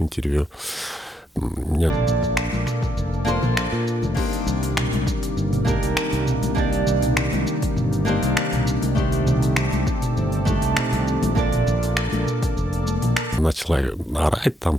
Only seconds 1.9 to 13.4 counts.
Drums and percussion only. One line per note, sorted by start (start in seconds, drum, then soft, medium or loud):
1.93 mid tom medium
1.93 shaker soft
2.07 low conga medium
2.07 shaker medium
2.23 kick medium
2.23 shaker soft
2.37 finger snap loud
2.37 shaker soft
2.53 high conga medium
2.53 shaker soft
2.67 finger snap soft
2.67 mid tom medium
2.67 shaker medium
2.83 kick loud
2.83 shaker soft
2.97 shaker soft
3.13 shaker soft
3.27 high conga medium
3.27 shaker medium
3.43 mid tom medium
3.43 low conga medium
3.43 shaker soft
3.57 finger snap loud
3.57 shaker soft
3.73 shaker soft
3.87 shaker medium
4.02 high conga medium
4.02 low conga medium
4.02 shaker soft
4.17 kick loud
4.17 crash medium
4.17 shaker soft
4.33 open hi-hat soft
4.33 shaker soft
4.47 low conga medium
4.47 shaker medium
4.63 open hi-hat medium
4.63 shaker soft
4.77 finger snap loud
4.77 mid tom medium
4.77 shaker soft
4.93 open hi-hat soft
4.93 high conga medium
4.93 shaker soft
5.07 kick loud
5.07 shaker medium
5.23 open hi-hat medium
5.23 shaker soft
5.38 shaker soft
5.53 mid tom medium
5.53 open hi-hat soft
5.53 shaker soft
5.66 kick loud
5.66 high conga medium
5.66 shaker medium
5.83 open hi-hat medium
5.83 shaker soft
5.97 finger snap loud
5.97 shaker soft
6.13 open hi-hat soft
6.13 shaker soft
6.27 mid tom medium
6.27 shaker medium
6.42 open hi-hat medium
6.42 high conga medium
6.42 low conga medium
6.42 shaker soft
6.57 kick loud
6.57 shaker soft
6.73 open hi-hat soft
6.73 shaker soft
6.87 low conga medium
6.87 shaker medium
7.02 mid tom medium
7.02 open hi-hat medium
7.02 shaker soft
7.17 finger snap loud
7.17 shaker soft
7.33 open hi-hat soft
7.33 high conga loud
7.33 shaker soft
7.47 shaker medium
7.62 kick loud
7.62 open hi-hat medium
7.62 shaker soft
7.77 mid tom medium
7.77 shaker soft
7.93 open hi-hat soft
7.93 shaker soft
8.07 high conga medium
8.07 shaker medium
8.23 open hi-hat medium
8.23 low conga medium
8.23 shaker soft
8.37 finger snap loud
8.37 shaker soft
8.53 mid tom medium
8.53 open hi-hat soft
8.53 shaker soft
8.67 shaker medium
8.82 open hi-hat medium
8.82 high conga medium
8.82 low conga medium
8.82 shaker soft
8.97 kick loud
8.97 shaker soft
9.12 open hi-hat soft
9.12 shaker soft
9.26 mid tom medium
9.26 low conga medium
9.26 shaker medium
9.42 open hi-hat medium
9.42 shaker soft
9.56 finger snap loud
9.56 shaker soft
9.72 open hi-hat soft
9.72 high conga medium
9.72 shaker soft
9.87 kick loud
9.87 shaker medium
10.02 mid tom medium
10.02 open hi-hat medium
10.02 shaker soft
10.17 shaker soft
10.32 open hi-hat soft
10.32 shaker soft
10.47 kick loud
10.47 high conga medium
10.47 shaker medium
10.62 open hi-hat medium
10.62 shaker soft
10.77 finger snap loud
10.77 mid tom medium
10.77 shaker soft
10.93 open hi-hat soft
10.93 shaker soft
11.08 shaker medium
11.22 open hi-hat medium
11.22 high conga medium
11.22 low conga medium
11.22 shaker soft
11.37 kick loud
11.37 shaker soft
11.52 mid tom medium
11.52 open hi-hat soft
11.52 shaker soft
11.67 low conga medium
11.67 shaker medium
11.83 open hi-hat soft
11.83 shaker soft
11.97 finger snap loud
11.97 shaker soft
12.12 open hi-hat soft
12.12 high conga loud
12.12 shaker soft
12.27 mid tom medium
12.27 shaker medium
12.43 kick loud
12.43 open hi-hat medium
12.43 shaker soft
12.57 shaker soft
12.73 open hi-hat soft
12.73 shaker soft
12.87 high conga medium
12.87 shaker medium
13.02 mid tom medium
13.02 open hi-hat medium
13.02 low conga medium
13.02 shaker soft
13.16 finger snap loud
13.16 shaker medium
13.32 open hi-hat soft
13.32 shaker soft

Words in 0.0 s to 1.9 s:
интервью. Мне